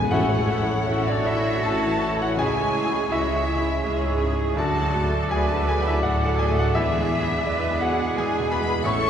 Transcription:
Already playing: grand piano B3 G#4 B4 G#5, flute G#5
0.01 timpani E2
0.10 double bass section A1, timpani A2, grand piano A2 F#4 F#5, french horn section E3 C#4, bassoon A3, viola section C#4 A4, clarinet E4, oboe C#5, violin section E5 F#5, flute F#5
0.29 viola section E4 C#5, violin section C#5
0.39 grand piano A3
0.50 viola section C#4 A4, violin section E5
0.62 grand piano E4
0.68 viola section E4 C#5, violin section C#5
0.86 double bass section A1, viola section C#4 A4, cello section F#4, grand piano C#5, violin section E5
1.04 viola section E4 C#5, violin section C#5 D5
1.09 grand piano D4 A4 D5, flute D5
1.23 viola section C#4 A4, grand piano E4 E5, violin section E5, flute E5
1.37 grand piano E4
1.41 viola section E4 C#5, violin section C#5
1.59 grand piano A3, violin section E5 A5
1.64 double bass section A1, viola section C#4 A4, grand piano A4 A5, flute A5
1.81 viola section E4 C#5, violin section C#5
1.87 grand piano E3
2.01 viola section C#4 A4, violin section E5
2.12 grand piano A3
2.19 viola section E4 C#5, grand piano F#4 F#5, violin section C#5 F#5, flute F#5
2.36 grand piano C#2 G#4 G#5, double bass section C#2, french horn section E3 C#4, bassoon G#3, viola section C#4 G#4, cello section E4, violin section E5 G#5, flute G#5
2.56 viola section E4, violin section C#5
2.62 grand piano G#3
2.74 viola section C#4 G#4, cello section G#4, violin section E5
2.86 grand piano E4
2.93 viola section E4, violin section C#5
3.11 double bass section C#2, viola section C#4 G#4, grand piano E4 E5, cello section F#4, violin section E5, flute E5
3.29 viola section E4, violin section C#5
3.36 grand piano G#4
3.48 viola section C#4 G#4, cello section E4, violin section E5
3.59 grand piano E4
3.67 viola section E4, violin section C#5
3.84 double bass section C#2, grand piano G#3, viola section C#4 G#4, cello section G#4, violin section E5
4.02 viola section E4, violin section C#5
4.08 grand piano G#2
4.20 viola section C#4 G#4, violin section E5
4.33 grand piano G#3, violin section C#5
4.40 viola section E4
4.54 double bass section D2, grand piano D2, french horn section F#3 D4, bassoon A3, viola section A3 F#4, clarinet F#4, cello section F#4, violin section D5 A5, oboe D5
4.59 grand piano A4 A5, flute A5
4.71 violin section A4
4.75 viola section D4 A4
4.79 grand piano F#3
4.91 viola section A3 F#4, cello section A4, violin section D5
5.02 grand piano F#4
5.10 viola section D4 A4, violin section A4
5.29 double bass section D2, viola section A3 F#4, grand piano G#4 D5 G#5, cello section B4, violin section D5 G#5, flute G#5
5.47 viola section D4 A4, violin section A4 A5, grand piano A5, flute A5
5.52 grand piano F#4 A4
5.67 viola section A3 F#4, grand piano G#4 G#5, violin section D5 G#5, flute G#5
5.77 grand piano F#3
5.84 viola section D4 A4, violin section A4 E5, flute E5, grand piano E5
5.89 grand piano E4
6.01 double bass section D2, grand piano A2 F#4 F#5, viola section A3 F#4, violin section D5 F#5, flute F#5
6.05 cello section A4
6.21 viola section D4 A4, violin section A4
6.26 grand piano F#3
6.38 viola section A3 F#4, grand piano G#4 G#5, violin section D5 G#5, flute G#5
6.51 grand piano A2, violin section F#5, flute F#5
6.56 viola section D4 A4, grand piano F#4 F#5, violin section A4
6.73 double bass section E2, grand piano E2 E4 E5, french horn section G#3 D4, viola section B3 E4, clarinet E4, cello section G#4, violin section B4 E5, flute E5
6.90 viola section D4, violin section G#4
6.97 grand piano G#3
7.07 viola section B3 E4
7.11 violin section B4
7.23 viola section D4, grand piano E4
7.27 violin section G#4
7.43 double bass section E2, bassoon G#3, viola section B3 E4, cello section B4, violin section B4, grand piano D5
7.61 viola section D4, violin section G#4
7.71 grand piano G#4
7.78 viola section B3 E4, grand piano F#4 F#5, violin section B4 F#5
7.82 cello section G#4, flute F#5
7.93 viola section D4, grand piano E4
8.01 violin section G#4
8.13 double bass section E2, grand piano G#3, viola section B3 E4, violin section B4, flute G#5
8.17 grand piano G#4 G#5, violin section G#5
8.30 viola section D4
8.37 grand piano B2, violin section G#4
8.47 viola section B3 E4, violin section B4
8.51 grand piano B4 B5, flute B5, violin section B5
8.61 grand piano G#3, viola section D4
8.70 violin section G#4
8.82 double bass section A1, grand piano A2 C#5 C#6, timpani A2, viola section A3 E4, french horn section A3 C#4, bassoon A3, cello section A4, violin section C#5 C#6, oboe C#5, flute C#6
9.00 viola section C#4, violin section A4
9.05 grand piano A3

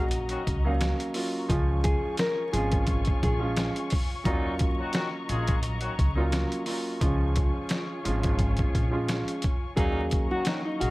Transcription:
Already playing: upright bass A#1, grand piano F#3 A#3 C#4 F5, string section F#3 D#5 A#5 C#6, nylon-string guitar F#4
0.11 closed hi-hat
0.29 horn section D#3 C#4 F#4, closed hi-hat
0.47 upright bass C#2, kick, closed hi-hat
0.64 horn section A#2 F#3 D#4, grand piano F#3 A#3 C#4 F5
0.81 snare, closed hi-hat
1.00 closed hi-hat
1.14 grand piano F#3 A#3 C#4 F4, open hi-hat
1.48 upright bass C#2, grand piano F3 G#3 C#4 F4, string section F4 C#5 G#5, kick, closed hi-hat
1.84 nylon-string guitar G#4, kick, closed hi-hat
2.17 nylon-string guitar A#4, snare, closed hi-hat
2.52 upright bass G#1, grand piano F3 G#3 C#4 F4, nylon-string guitar G#4, closed hi-hat
2.72 kick, closed hi-hat
2.87 kick, closed hi-hat
3.05 kick, closed hi-hat
3.23 upright bass A#1, nylon-string guitar G#4, kick, closed hi-hat
3.39 grand piano F3 G#3 C#4 F4
3.56 snare, closed hi-hat
3.76 closed hi-hat
3.90 kick, open hi-hat
4.24 upright bass D#2, horn section A#2 F#3 D#4, grand piano F#3 A#3 C#4 F4, string section F#3 D#5 A#5, kick, closed hi-hat
4.59 kick, closed hi-hat
4.79 horn section D#3 C#4 F#4
4.93 horn section D#3 C#4 F#4, snare, closed hi-hat
5.29 upright bass A#1, horn section G#3 F4 G#4, closed hi-hat
5.47 kick, closed hi-hat
5.63 closed hi-hat
5.81 horn section D#3 C#4 F#4, closed hi-hat
5.99 upright bass C#2, kick, closed hi-hat
6.16 horn section A#2 F#3 D#4, grand piano F#3 A#3 C#4 F4
6.32 snare, closed hi-hat
6.52 closed hi-hat
6.66 grand piano F#3 A#3 C#4 F4, open hi-hat
7.00 upright bass C#2, grand piano F3 G#3 C#4 F4, string section F4 C#5 G#5, kick, closed hi-hat
7.36 kick, closed hi-hat
7.69 snare, closed hi-hat
8.04 upright bass G#1, grand piano F3 G#3 C#4 F4, closed hi-hat
8.23 kick, closed hi-hat
8.39 kick, closed hi-hat
8.57 kick, closed hi-hat
8.75 upright bass A#1, kick, closed hi-hat
8.91 grand piano F3 G#3 C#4 F4
9.08 snare, closed hi-hat
9.28 closed hi-hat
9.42 kick, closed hi-hat
9.76 upright bass D#2, horn section A#2 F#3 D#4, grand piano F#3 A#3 C#4 F5, string section F#3 D#5 A#5 C#6, nylon-string guitar G#4, kick, closed hi-hat
10.11 kick, closed hi-hat
10.31 horn section D#3 C#4 F#4, nylon-string guitar F#4
10.45 horn section D#3 C#4 F#4, nylon-string guitar D#4, snare, closed hi-hat
10.65 nylon-string guitar D#4
10.80 upright bass A#1, horn section G#3 G#4 F5, nylon-string guitar F#4, closed hi-hat

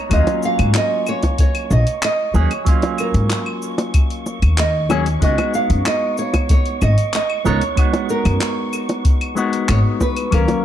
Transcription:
Already playing: nylon-string guitar C#5, synth texture A#5
0.09 upright bass D#2, clean electric guitar F#3 A#3 C#4 F4, nylon-string guitar D#5, synth texture C#6, kick, open hi-hat, cabasa, claves
0.27 open hi-hat, high bongo, cabasa
0.43 nylon-string guitar F5, cabasa
0.59 upright bass G#2, open hi-hat, cabasa, claves
0.74 nylon-string guitar D#5, clap, open hi-hat, high bongo, cabasa
1.07 nylon-string guitar C#5, cabasa, claves
1.23 kick, open hi-hat, high bongo, cabasa
1.38 nylon-string guitar C#5, kick, open hi-hat, cabasa
1.55 open hi-hat, claves
1.70 upright bass A#1, nylon-string guitar D#5, high bongo, cabasa
1.87 open hi-hat, cabasa
2.02 nylon-string guitar D#5, clap, open hi-hat, cabasa, claves
2.34 upright bass D#2, clean electric guitar F#3 A#3 C#4 G#4, nylon-string guitar C#5, high bongo, cabasa
2.51 open hi-hat, cabasa, claves
2.65 clean electric guitar F#3 A#3 C#4 F4, kick, open hi-hat, cabasa
2.82 open hi-hat, high bongo, cabasa
2.98 nylon-string guitar A#4, cabasa, claves
3.14 upright bass G#2, open hi-hat, cabasa
3.30 clap, open hi-hat, high bongo, cabasa
3.46 claves
3.62 cabasa
3.78 open hi-hat, high bongo, cabasa
3.94 kick, open hi-hat, cabasa, claves
4.10 open hi-hat
4.26 high bongo, cabasa
4.42 upright bass D#2, open hi-hat, cabasa, claves
4.58 nylon-string guitar D#5, clap, open hi-hat, cabasa
4.89 clean electric guitar F#3 A#3 C#4 G#4, nylon-string guitar C#5, high bongo, cabasa, claves
5.06 open hi-hat, cabasa
5.21 upright bass C#2, clean electric guitar G#3 B3 D#4 F#4, nylon-string guitar D#5, kick, open hi-hat, cabasa
5.38 open hi-hat, high bongo, cabasa, claves
5.54 nylon-string guitar F5, cabasa
5.70 upright bass F#2, open hi-hat, cabasa
5.86 nylon-string guitar D#5, clap, open hi-hat, high bongo, cabasa, claves
6.17 nylon-string guitar C#5, cabasa
6.34 kick, open hi-hat, high bongo, cabasa, claves
6.49 nylon-string guitar C#5, kick, open hi-hat, cabasa
6.66 open hi-hat
6.82 upright bass G#1, nylon-string guitar D#5, high bongo, cabasa, claves
6.98 open hi-hat, cabasa
7.14 nylon-string guitar D#5, clap, open hi-hat, cabasa
7.30 claves
7.44 upright bass C#2, clean electric guitar G#3 B3 D#4 A#4, nylon-string guitar C#5, high bongo, cabasa
7.61 open hi-hat, cabasa
7.76 clean electric guitar G#3 B3 D#4 F#4, kick, open hi-hat, cabasa, claves
7.93 open hi-hat, high bongo, cabasa
8.09 nylon-string guitar A#4, cabasa
8.25 upright bass F#2, open hi-hat, cabasa, claves
8.40 clap, open hi-hat, high bongo, cabasa
8.73 cabasa, claves
8.89 open hi-hat, high bongo, cabasa
9.05 kick, open hi-hat, cabasa
9.21 open hi-hat, claves
9.35 clean electric guitar G#3 B3 D#4 F#4, high bongo, cabasa
9.53 open hi-hat, cabasa
9.69 upright bass G#1, nylon-string guitar C#5, clap, open hi-hat, cabasa, claves
10.01 nylon-string guitar B4, kick, high bongo, cabasa
10.16 open hi-hat, cabasa, claves
10.31 upright bass D#2, clean electric guitar F#3 A#3 C#4 F5, nylon-string guitar A#4, kick, open hi-hat, cabasa, claves
10.48 open hi-hat, high bongo, cabasa

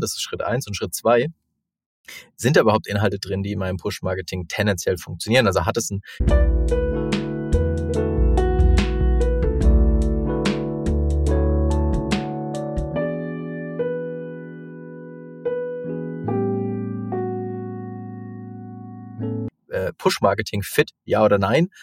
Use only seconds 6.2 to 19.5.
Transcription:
6.26 upright bass D2, tine electric piano D3 A3 E4 F#4, kick, closed hi-hat
6.31 tine electric piano B4, upright piano D5
6.68 upright piano B4, closed hi-hat
6.91 tine electric piano D3 A3 E4 F#4
6.97 tine electric piano A4
7.12 finger snap, snare, closed hi-hat
7.52 upright bass E2, upright piano B4, closed hi-hat
7.78 closed hi-hat
7.89 upright piano B4
7.93 tine electric piano D3 A3 E4, upright piano A4, closed hi-hat
7.97 tine electric piano F#4 B4
8.18 kick
8.37 upright piano F#4, closed hi-hat
8.59 upright bass E2, kick, closed hi-hat
8.77 finger snap, snare, closed hi-hat
9.01 kick
9.20 upright piano B4, closed hi-hat
9.42 upright bass C#2, upright piano A4
9.60 upright bass D2, tine electric piano D3 A3 E4 F#4, kick, closed hi-hat
9.65 tine electric piano D5
10.02 closed hi-hat
10.24 tine electric piano D3 A3 E4 F#4
10.29 tine electric piano B4
10.45 finger snap, snare, closed hi-hat
10.86 upright bass D2, closed hi-hat
11.10 closed hi-hat
11.26 tine electric piano D3 A3 E4 F#4, closed hi-hat
11.31 tine electric piano C#5
11.70 tine electric piano A5, closed hi-hat
11.93 upright bass C#2, closed hi-hat
12.11 tine electric piano F#5, finger snap, snare, closed hi-hat
12.54 tine electric piano D5, closed hi-hat
12.77 upright bass D2, closed hi-hat
12.91 tine electric piano E3 B3
12.96 tine electric piano D4 F#4, upright piano D5
13.01 tine electric piano G#4
13.79 upright piano B4
15.45 upright piano B4
15.84 tine electric piano E3 B3 D4 F#4
15.90 tine electric piano G#4
16.24 tine electric piano A2 A3
16.28 tine electric piano B3 C#4, upright piano G4
16.34 tine electric piano G3
17.12 upright piano F#4
19.18 tine electric piano A2 A3 B3 C#4
19.23 tine electric piano A4

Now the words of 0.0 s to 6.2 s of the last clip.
Das ist Schritt eins und Schritt zwei sind da überhaupt Inhalte drin, die in meinem Push-Marketing tendenziell funktionieren? Also hat es ein